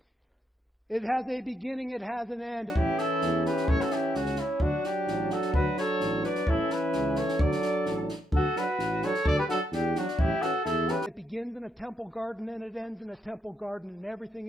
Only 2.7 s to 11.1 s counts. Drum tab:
SD |--o-o-oo|-oo-ooo-|--o-o-oo|--o-o-oo|
BD |o-------|o-------|o-------|o-------|

SD |--o-o-oo|-oo-o-o-|--o-o-oo|--o-o-oo|
BD |o-------|o-------|o-------|o-------|

SD |--o-o-oo|
BD |o-------|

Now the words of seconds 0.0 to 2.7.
It has a beginning, it has an end.